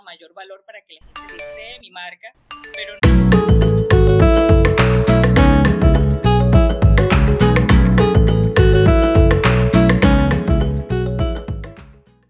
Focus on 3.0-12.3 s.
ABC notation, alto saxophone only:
X:1
M:4/4
L:1/16
Q:"Swing 16ths" 1/4=103
K:Bmix
V:1 name="Alto saxophone"
z2 G z3 F F E3 z3 E z | C2 z E z2 G z E z2 F z2 G z | z2 G z3 F F E3 z3 E z | C2 z E z2 F z E z2 E z2 G z |]